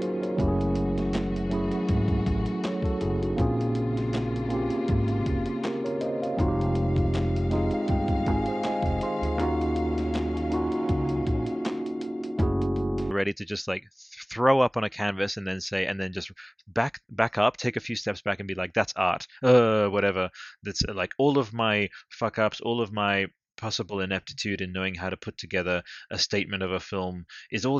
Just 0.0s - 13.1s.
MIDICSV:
0, 0, Header, 1, 6, 480
1, 0, Start_track
1, 0, Tempo, 750000
1, 247, Time_signature, 4, 2, 24, 8
1, 8390, End_track
2, 0, Start_track
2, 0, Title_t, "Tine electric piano"
2, 0, Program_c, 0, 4
2, 0, Control_c, 0, 64, 127
2, 0, Note_on_c, 0, 54, 85
2, 0, Note_on_c, 0, 58, 80
2, 0, Note_on_c, 0, 61, 86
2, 0, Note_on_c, 0, 63, 50
2, 0, Note_on_c, 0, 65, 57
2, 0, Note_on_c, 0, 66, 58
2, 0, Note_on_c, 0, 68, 70
2, 0, Note_on_c, 0, 70, 68
2, 7, Note_on_c, 0, 72, 66
2, 11, Note_off_c, 0, 68, 0
2, 11, Note_on_c, 0, 68, 57
2, 132, Note_off_c, 0, 72, 0
2, 135, Note_off_c, 0, 68, 0
2, 142, Note_on_c, 0, 73, 52
2, 146, Note_off_c, 0, 70, 0
2, 146, Note_on_c, 0, 70, 47
2, 234, Note_off_c, 0, 54, 0
2, 234, Note_on_c, 0, 54, 116
2, 243, Note_on_c, 0, 57, 100
2, 251, Note_off_c, 0, 61, 0
2, 251, Note_on_c, 0, 61, 102
2, 255, Control_c, 0, 64, 0
2, 257, Note_off_c, 0, 63, 0
2, 259, Note_off_c, 0, 58, 0
2, 259, Note_off_c, 0, 65, 0
2, 259, Note_on_c, 0, 64, 100
2, 260, Note_off_c, 0, 66, 0
2, 267, Note_on_c, 0, 67, 95
2, 303, Note_off_c, 0, 67, 0
2, 307, Note_on_c, 0, 68, 127
2, 368, Note_off_c, 0, 73, 0
2, 368, Control_c, 0, 64, 127
2, 370, Note_off_c, 0, 70, 0
2, 802, Note_off_c, 0, 54, 0
2, 806, Note_off_c, 0, 57, 0
2, 810, Note_off_c, 0, 61, 0
2, 814, Note_off_c, 0, 64, 0
2, 838, Note_off_c, 0, 68, 0
2, 955, Note_on_c, 0, 54, 89
2, 965, Note_on_c, 0, 57, 81
2, 972, Note_on_c, 0, 61, 86
2, 979, Note_on_c, 0, 64, 85
2, 987, Note_on_c, 0, 68, 100
2, 1691, Note_on_c, 0, 73, 64
2, 1693, Note_off_c, 0, 64, 0
2, 1694, Note_on_c, 0, 69, 52
2, 1697, Note_off_c, 0, 68, 0
2, 1701, Note_off_c, 0, 54, 0
2, 1706, Note_off_c, 0, 57, 0
2, 1710, Note_off_c, 0, 61, 0
2, 1812, Note_off_c, 0, 69, 0
2, 1815, Note_off_c, 0, 73, 0
2, 1820, Note_on_c, 0, 69, 68
2, 1825, Note_on_c, 0, 66, 54
2, 1922, Note_off_c, 0, 69, 0
2, 1925, Note_off_c, 0, 66, 0
2, 1927, Note_on_c, 0, 68, 71
2, 1929, Note_on_c, 0, 64, 58
2, 2052, Note_off_c, 0, 68, 0
2, 2053, Note_off_c, 0, 64, 0
2, 2060, Note_on_c, 0, 66, 56
2, 2061, Note_on_c, 0, 63, 49
2, 2152, Note_on_c, 0, 58, 111
2, 2160, Note_on_c, 0, 60, 107
2, 2168, Note_on_c, 0, 61, 98
2, 2175, Control_c, 0, 64, 0
2, 2175, Note_on_c, 0, 65, 105
2, 2185, Note_on_c, 0, 68, 118
2, 2287, Note_off_c, 0, 66, 0
2, 2288, Note_off_c, 0, 63, 0
2, 2290, Control_c, 0, 64, 127
2, 2721, Note_off_c, 0, 58, 0
2, 2725, Note_off_c, 0, 60, 0
2, 2729, Note_off_c, 0, 61, 0
2, 2732, Note_off_c, 0, 65, 0
2, 2737, Note_off_c, 0, 68, 0
2, 2870, Note_on_c, 0, 58, 93
2, 2880, Note_on_c, 0, 60, 82
2, 2887, Note_on_c, 0, 61, 85
2, 2895, Note_on_c, 0, 65, 81
2, 2904, Note_on_c, 0, 67, 100
2, 3604, Note_off_c, 0, 67, 0
2, 3608, Note_on_c, 0, 70, 63
2, 3612, Note_on_c, 0, 67, 52
2, 3619, Note_off_c, 0, 58, 0
2, 3624, Note_off_c, 0, 60, 0
2, 3627, Note_off_c, 0, 61, 0
2, 3631, Note_off_c, 0, 65, 0
2, 3733, Note_off_c, 0, 70, 0
2, 3735, Note_off_c, 0, 67, 0
2, 3739, Note_on_c, 0, 73, 63
2, 3744, Note_on_c, 0, 70, 58
2, 3842, Note_off_c, 0, 73, 0
2, 3844, Note_off_c, 0, 70, 0
2, 3846, Note_on_c, 0, 75, 71
2, 3851, Note_on_c, 0, 72, 64
2, 3972, Note_off_c, 0, 75, 0
2, 3974, Note_off_c, 0, 72, 0
2, 3982, Note_on_c, 0, 77, 58
2, 3988, Note_on_c, 0, 73, 47
2, 4076, Note_on_c, 0, 56, 109
2, 4080, Note_on_c, 0, 60, 102
2, 4090, Note_on_c, 0, 63, 106
2, 4096, Control_c, 0, 64, 0
2, 4100, Note_on_c, 0, 65, 106
2, 4108, Note_on_c, 0, 66, 96
2, 4143, Note_off_c, 0, 66, 0
2, 4148, Note_on_c, 0, 67, 117
2, 4204, Control_c, 0, 64, 127
2, 4209, Note_off_c, 0, 77, 0
2, 4212, Note_off_c, 0, 73, 0
2, 4643, Note_off_c, 0, 56, 0
2, 4645, Note_off_c, 0, 60, 0
2, 4649, Note_off_c, 0, 63, 0
2, 4655, Note_off_c, 0, 65, 0
2, 4679, Note_off_c, 0, 67, 0
2, 4797, Note_on_c, 0, 56, 91
2, 4806, Note_on_c, 0, 60, 82
2, 4813, Note_on_c, 0, 75, 72
2, 4814, Note_on_c, 0, 63, 85
2, 4820, Note_on_c, 0, 65, 87
2, 4829, Note_on_c, 0, 68, 97
2, 4933, Note_off_c, 0, 75, 0
2, 4950, Note_on_c, 0, 77, 66
2, 5045, Note_off_c, 0, 77, 0
2, 5055, Note_on_c, 0, 79, 76
2, 5275, Note_off_c, 0, 79, 0
2, 5288, Note_off_c, 0, 68, 0
2, 5294, Note_off_c, 0, 65, 0
2, 5296, Note_on_c, 0, 68, 64
2, 5298, Note_on_c, 0, 80, 69
2, 5302, Note_on_c, 0, 65, 54
2, 5417, Note_off_c, 0, 68, 0
2, 5420, Note_off_c, 0, 65, 0
2, 5429, Note_on_c, 0, 72, 65
2, 5431, Note_on_c, 0, 68, 55
2, 5516, Note_off_c, 0, 80, 0
2, 5527, Note_off_c, 0, 72, 0
2, 5528, Note_off_c, 0, 68, 0
2, 5541, Note_on_c, 0, 75, 67
2, 5542, Note_off_c, 0, 56, 0
2, 5542, Note_on_c, 0, 80, 73
2, 5544, Note_on_c, 0, 72, 58
2, 5547, Note_off_c, 0, 60, 0
2, 5551, Note_off_c, 0, 63, 0
2, 5758, Note_off_c, 0, 80, 0
2, 5762, Note_off_c, 0, 75, 0
2, 5764, Note_off_c, 0, 72, 0
2, 5776, Note_on_c, 0, 72, 62
2, 5778, Note_on_c, 0, 84, 67
2, 5781, Note_on_c, 0, 68, 56
2, 5897, Note_off_c, 0, 72, 0
2, 5900, Note_off_c, 0, 68, 0
2, 5911, Note_on_c, 0, 68, 53
2, 5914, Note_on_c, 0, 65, 46
2, 5996, Note_off_c, 0, 84, 0
2, 6002, Note_on_c, 0, 58, 108
2, 6008, Note_on_c, 0, 61, 102
2, 6016, Control_c, 0, 64, 0
2, 6017, Note_off_c, 0, 65, 0
2, 6017, Note_on_c, 0, 63, 95
2, 6025, Note_on_c, 0, 65, 98
2, 6033, Note_on_c, 0, 66, 127
2, 6125, Control_c, 0, 64, 127
2, 6133, Note_off_c, 0, 68, 0
2, 6566, Note_off_c, 0, 58, 0
2, 6569, Note_off_c, 0, 61, 0
2, 6573, Note_off_c, 0, 63, 0
2, 6577, Note_off_c, 0, 65, 0
2, 6581, Note_off_c, 0, 66, 0
2, 6718, Note_on_c, 0, 58, 87
2, 6724, Note_on_c, 0, 61, 79
2, 6730, Note_on_c, 0, 63, 82
2, 6741, Note_on_c, 0, 65, 87
2, 6748, Note_on_c, 0, 66, 107
2, 7463, Note_off_c, 0, 58, 0
2, 7466, Note_off_c, 0, 61, 0
2, 7469, Note_off_c, 0, 63, 0
2, 7474, Note_off_c, 0, 65, 0
2, 7478, Note_off_c, 0, 66, 0
2, 7923, Note_on_c, 0, 57, 106
2, 7931, Note_on_c, 0, 61, 107
2, 7935, Control_c, 0, 64, 0
2, 7938, Note_on_c, 0, 64, 101
2, 7948, Note_on_c, 0, 66, 102
2, 7954, Note_on_c, 0, 68, 124
2, 8036, Control_c, 0, 64, 127
2, 8390, Note_off_c, 0, 57, 0
2, 8390, Note_off_c, 0, 61, 0
2, 8390, Note_off_c, 0, 64, 0
2, 8390, Note_off_c, 0, 66, 0
2, 8390, Note_off_c, 0, 68, 0
2, 8390, End_track
3, 0, Start_track
3, 0, Title_t, "String section"
3, 0, Program_c, 1, 48
3, 0, Note_on_c, 1, 51, 74
3, 0, Note_on_c, 1, 54, 71
3, 0, Note_on_c, 1, 61, 67
3, 0, Note_on_c, 1, 65, 78
3, 227, Note_off_c, 1, 65, 0
3, 228, Note_off_c, 1, 51, 0
3, 228, Note_off_c, 1, 54, 0
3, 228, Note_off_c, 1, 61, 0
3, 247, Note_on_c, 1, 52, 79
3, 247, Note_on_c, 1, 66, 86
3, 249, Note_on_c, 1, 57, 69
3, 2148, Note_off_c, 1, 52, 0
3, 2148, Note_off_c, 1, 66, 0
3, 2149, Note_off_c, 1, 57, 0
3, 2165, Note_on_c, 1, 65, 83
3, 2166, Note_on_c, 1, 58, 71
3, 2167, Note_on_c, 1, 49, 79
3, 4066, Note_off_c, 1, 65, 0
3, 4067, Note_off_c, 1, 58, 0
3, 4068, Note_off_c, 1, 49, 0
3, 4080, Note_on_c, 1, 51, 75
3, 4082, Note_on_c, 1, 77, 86
3, 4085, Note_on_c, 1, 56, 70
3, 5987, Note_off_c, 1, 56, 0
3, 6001, Note_on_c, 1, 54, 67
3, 6003, Note_on_c, 1, 61, 65
3, 7898, Note_off_c, 1, 51, 0
3, 7899, Note_off_c, 1, 77, 0
3, 7905, Note_off_c, 1, 54, 0
3, 7906, Note_off_c, 1, 61, 0
3, 8390, End_track
4, 0, Start_track
4, 0, Title_t, "Upright bass"
4, 0, Program_c, 2, 32
4, 251, Note_on_c, 2, 30, 98
4, 1075, Note_off_c, 2, 30, 0
4, 1212, Note_on_c, 2, 32, 96
4, 1403, Note_off_c, 2, 32, 0
4, 1452, Note_on_c, 2, 33, 92
4, 1556, Note_off_c, 2, 33, 0
4, 1931, Note_on_c, 2, 30, 87
4, 2122, Note_off_c, 2, 30, 0
4, 2167, Note_on_c, 2, 34, 108
4, 2993, Note_off_c, 2, 34, 0
4, 3131, Note_on_c, 2, 32, 99
4, 3322, Note_off_c, 2, 32, 0
4, 3371, Note_on_c, 2, 29, 78
4, 3475, Note_off_c, 2, 29, 0
4, 4088, Note_on_c, 2, 29, 105
4, 4914, Note_off_c, 2, 29, 0
4, 5052, Note_on_c, 2, 31, 93
4, 5293, Note_off_c, 2, 31, 0
4, 5293, Note_on_c, 2, 32, 90
4, 5396, Note_off_c, 2, 32, 0
4, 5650, Note_on_c, 2, 29, 87
4, 5740, Note_off_c, 2, 29, 0
4, 5896, Note_on_c, 2, 38, 81
4, 6001, Note_off_c, 2, 38, 0
4, 6001, Note_on_c, 2, 39, 98
4, 6830, Note_off_c, 2, 39, 0
4, 6975, Note_on_c, 2, 37, 92
4, 7164, Note_off_c, 2, 37, 0
4, 7213, Note_on_c, 2, 34, 79
4, 7317, Note_off_c, 2, 34, 0
4, 7931, Note_on_c, 2, 30, 102
4, 8390, Note_off_c, 2, 30, 0
4, 8390, End_track
5, 0, Start_track
5, 0, Title_t, "Muted upright bass strokes"
5, 5529, Note_on_c, 9, 29, 45
5, 5593, Note_off_c, 9, 29, 0
5, 8390, End_track
6, 0, Start_track
6, 0, Title_t, "Drums"
6, 12, Note_on_c, 9, 42, 77
6, 76, Note_off_c, 9, 42, 0
6, 150, Note_on_c, 9, 42, 49
6, 214, Note_off_c, 9, 42, 0
6, 247, Note_on_c, 9, 36, 105
6, 255, Note_on_c, 9, 42, 76
6, 311, Note_off_c, 9, 36, 0
6, 319, Note_off_c, 9, 42, 0
6, 391, Note_on_c, 9, 42, 44
6, 455, Note_off_c, 9, 42, 0
6, 484, Note_on_c, 9, 42, 64
6, 548, Note_off_c, 9, 42, 0
6, 626, Note_on_c, 9, 42, 52
6, 634, Note_on_c, 9, 38, 34
6, 690, Note_off_c, 9, 42, 0
6, 698, Note_off_c, 9, 38, 0
6, 726, Note_on_c, 9, 42, 88
6, 737, Note_on_c, 9, 38, 99
6, 737, Note_on_c, 9, 39, 83
6, 790, Note_off_c, 9, 42, 0
6, 801, Note_off_c, 9, 38, 0
6, 801, Note_off_c, 9, 39, 0
6, 872, Note_on_c, 9, 42, 44
6, 936, Note_off_c, 9, 42, 0
6, 969, Note_on_c, 9, 42, 61
6, 1033, Note_off_c, 9, 42, 0
6, 1098, Note_on_c, 9, 42, 45
6, 1162, Note_off_c, 9, 42, 0
6, 1208, Note_on_c, 9, 42, 76
6, 1210, Note_on_c, 9, 36, 104
6, 1272, Note_off_c, 9, 42, 0
6, 1274, Note_off_c, 9, 36, 0
6, 1332, Note_on_c, 9, 36, 94
6, 1334, Note_on_c, 9, 42, 47
6, 1396, Note_off_c, 9, 36, 0
6, 1398, Note_off_c, 9, 42, 0
6, 1449, Note_on_c, 9, 36, 85
6, 1451, Note_on_c, 9, 42, 67
6, 1513, Note_off_c, 9, 36, 0
6, 1515, Note_off_c, 9, 42, 0
6, 1574, Note_on_c, 9, 42, 53
6, 1638, Note_off_c, 9, 42, 0
6, 1687, Note_on_c, 9, 42, 82
6, 1695, Note_on_c, 9, 38, 110
6, 1695, Note_on_c, 9, 39, 87
6, 1751, Note_off_c, 9, 42, 0
6, 1759, Note_off_c, 9, 38, 0
6, 1759, Note_off_c, 9, 39, 0
6, 1808, Note_on_c, 9, 36, 90
6, 1828, Note_on_c, 9, 42, 47
6, 1872, Note_off_c, 9, 36, 0
6, 1892, Note_off_c, 9, 42, 0
6, 1926, Note_on_c, 9, 42, 78
6, 1990, Note_off_c, 9, 42, 0
6, 2066, Note_on_c, 9, 42, 50
6, 2130, Note_off_c, 9, 42, 0
6, 2165, Note_on_c, 9, 36, 122
6, 2173, Note_on_c, 9, 42, 80
6, 2229, Note_off_c, 9, 36, 0
6, 2237, Note_off_c, 9, 42, 0
6, 2309, Note_on_c, 9, 42, 45
6, 2373, Note_off_c, 9, 42, 0
6, 2400, Note_on_c, 9, 42, 67
6, 2464, Note_off_c, 9, 42, 0
6, 2542, Note_on_c, 9, 42, 54
6, 2550, Note_on_c, 9, 38, 35
6, 2606, Note_off_c, 9, 42, 0
6, 2614, Note_off_c, 9, 38, 0
6, 2644, Note_on_c, 9, 42, 77
6, 2655, Note_on_c, 9, 38, 99
6, 2655, Note_on_c, 9, 39, 80
6, 2708, Note_off_c, 9, 42, 0
6, 2719, Note_off_c, 9, 38, 0
6, 2719, Note_off_c, 9, 39, 0
6, 2790, Note_on_c, 9, 42, 46
6, 2854, Note_off_c, 9, 42, 0
6, 2882, Note_on_c, 9, 42, 60
6, 2946, Note_off_c, 9, 42, 0
6, 3009, Note_on_c, 9, 42, 46
6, 3073, Note_off_c, 9, 42, 0
6, 3123, Note_on_c, 9, 42, 82
6, 3128, Note_on_c, 9, 36, 103
6, 3187, Note_off_c, 9, 42, 0
6, 3192, Note_off_c, 9, 36, 0
6, 3250, Note_on_c, 9, 42, 46
6, 3314, Note_off_c, 9, 42, 0
6, 3367, Note_on_c, 9, 36, 88
6, 3367, Note_on_c, 9, 42, 63
6, 3431, Note_off_c, 9, 36, 0
6, 3431, Note_off_c, 9, 42, 0
6, 3492, Note_on_c, 9, 42, 51
6, 3556, Note_off_c, 9, 42, 0
6, 3606, Note_on_c, 9, 42, 80
6, 3613, Note_on_c, 9, 38, 106
6, 3614, Note_on_c, 9, 39, 91
6, 3670, Note_off_c, 9, 42, 0
6, 3677, Note_off_c, 9, 38, 0
6, 3678, Note_off_c, 9, 39, 0
6, 3749, Note_on_c, 9, 42, 46
6, 3813, Note_off_c, 9, 42, 0
6, 3846, Note_on_c, 9, 42, 79
6, 3910, Note_off_c, 9, 42, 0
6, 3989, Note_on_c, 9, 42, 52
6, 4053, Note_off_c, 9, 42, 0
6, 4086, Note_on_c, 9, 36, 118
6, 4094, Note_on_c, 9, 42, 73
6, 4150, Note_off_c, 9, 36, 0
6, 4158, Note_off_c, 9, 42, 0
6, 4231, Note_on_c, 9, 42, 46
6, 4295, Note_off_c, 9, 42, 0
6, 4322, Note_on_c, 9, 42, 67
6, 4386, Note_off_c, 9, 42, 0
6, 4456, Note_on_c, 9, 36, 88
6, 4465, Note_on_c, 9, 42, 50
6, 4520, Note_off_c, 9, 36, 0
6, 4529, Note_off_c, 9, 42, 0
6, 4567, Note_on_c, 9, 42, 83
6, 4578, Note_on_c, 9, 38, 99
6, 4579, Note_on_c, 9, 39, 84
6, 4631, Note_off_c, 9, 42, 0
6, 4642, Note_off_c, 9, 38, 0
6, 4643, Note_off_c, 9, 39, 0
6, 4712, Note_on_c, 9, 42, 45
6, 4776, Note_off_c, 9, 42, 0
6, 4807, Note_on_c, 9, 42, 62
6, 4820, Note_on_c, 9, 38, 35
6, 4871, Note_off_c, 9, 42, 0
6, 4884, Note_off_c, 9, 38, 0
6, 4933, Note_on_c, 9, 42, 46
6, 4997, Note_off_c, 9, 42, 0
6, 5042, Note_on_c, 9, 42, 83
6, 5049, Note_on_c, 9, 36, 105
6, 5106, Note_off_c, 9, 42, 0
6, 5113, Note_off_c, 9, 36, 0
6, 5171, Note_on_c, 9, 36, 99
6, 5175, Note_on_c, 9, 42, 49
6, 5235, Note_off_c, 9, 36, 0
6, 5239, Note_off_c, 9, 42, 0
6, 5288, Note_on_c, 9, 42, 66
6, 5289, Note_on_c, 9, 36, 86
6, 5352, Note_off_c, 9, 42, 0
6, 5353, Note_off_c, 9, 36, 0
6, 5413, Note_on_c, 9, 42, 48
6, 5477, Note_off_c, 9, 42, 0
6, 5526, Note_on_c, 9, 42, 89
6, 5534, Note_on_c, 9, 38, 109
6, 5534, Note_on_c, 9, 39, 86
6, 5590, Note_off_c, 9, 42, 0
6, 5598, Note_off_c, 9, 38, 0
6, 5598, Note_off_c, 9, 39, 0
6, 5648, Note_on_c, 9, 36, 96
6, 5669, Note_on_c, 9, 42, 48
6, 5712, Note_off_c, 9, 36, 0
6, 5733, Note_off_c, 9, 42, 0
6, 5768, Note_on_c, 9, 42, 78
6, 5832, Note_off_c, 9, 42, 0
6, 5909, Note_on_c, 9, 42, 50
6, 5973, Note_off_c, 9, 42, 0
6, 6013, Note_on_c, 9, 42, 74
6, 6077, Note_off_c, 9, 42, 0
6, 6153, Note_on_c, 9, 42, 42
6, 6217, Note_off_c, 9, 42, 0
6, 6247, Note_on_c, 9, 42, 69
6, 6311, Note_off_c, 9, 42, 0
6, 6387, Note_on_c, 9, 42, 49
6, 6395, Note_on_c, 9, 38, 34
6, 6451, Note_off_c, 9, 42, 0
6, 6459, Note_off_c, 9, 38, 0
6, 6489, Note_on_c, 9, 42, 77
6, 6500, Note_on_c, 9, 38, 95
6, 6501, Note_on_c, 9, 39, 76
6, 6553, Note_off_c, 9, 42, 0
6, 6564, Note_off_c, 9, 38, 0
6, 6565, Note_off_c, 9, 39, 0
6, 6637, Note_on_c, 9, 42, 46
6, 6701, Note_off_c, 9, 42, 0
6, 6732, Note_on_c, 9, 42, 59
6, 6796, Note_off_c, 9, 42, 0
6, 6861, Note_on_c, 9, 42, 43
6, 6925, Note_off_c, 9, 42, 0
6, 6970, Note_on_c, 9, 42, 79
6, 6972, Note_on_c, 9, 36, 101
6, 7034, Note_off_c, 9, 42, 0
6, 7036, Note_off_c, 9, 36, 0
6, 7098, Note_on_c, 9, 42, 44
6, 7162, Note_off_c, 9, 42, 0
6, 7212, Note_on_c, 9, 36, 92
6, 7214, Note_on_c, 9, 42, 64
6, 7276, Note_off_c, 9, 36, 0
6, 7278, Note_off_c, 9, 42, 0
6, 7338, Note_on_c, 9, 42, 53
6, 7402, Note_off_c, 9, 42, 0
6, 7456, Note_on_c, 9, 42, 82
6, 7463, Note_on_c, 9, 38, 105
6, 7463, Note_on_c, 9, 39, 90
6, 7520, Note_off_c, 9, 42, 0
6, 7527, Note_off_c, 9, 38, 0
6, 7527, Note_off_c, 9, 39, 0
6, 7591, Note_on_c, 9, 42, 45
6, 7655, Note_off_c, 9, 42, 0
6, 7689, Note_on_c, 9, 42, 78
6, 7753, Note_off_c, 9, 42, 0
6, 7831, Note_on_c, 9, 42, 50
6, 7895, Note_off_c, 9, 42, 0
6, 7928, Note_on_c, 9, 36, 115
6, 7934, Note_on_c, 9, 42, 75
6, 7992, Note_off_c, 9, 36, 0
6, 7998, Note_off_c, 9, 42, 0
6, 8074, Note_on_c, 9, 42, 46
6, 8138, Note_off_c, 9, 42, 0
6, 8167, Note_on_c, 9, 42, 66
6, 8231, Note_off_c, 9, 42, 0
6, 8307, Note_on_c, 9, 42, 56
6, 8315, Note_on_c, 9, 38, 32
6, 8371, Note_off_c, 9, 42, 0
6, 8379, Note_off_c, 9, 38, 0
6, 8390, End_track
0, 0, End_of_file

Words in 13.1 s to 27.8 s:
ready to just like throw up on a canvas and then say and then just back back up take a few steps back and be like that's art uh whatever that's uh, like all of my fuck ups all of my possible ineptitude in knowing how to put together a statement of a film is all